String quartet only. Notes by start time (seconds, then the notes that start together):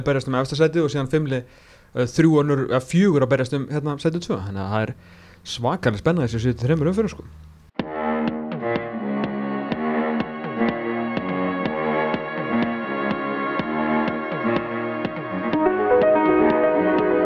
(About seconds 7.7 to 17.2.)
7.79 D#3
8.24 D#4
8.36 F#4
9.30 C#5
11.52 F4
15.53 G#3
15.97 F#4
16.19 B4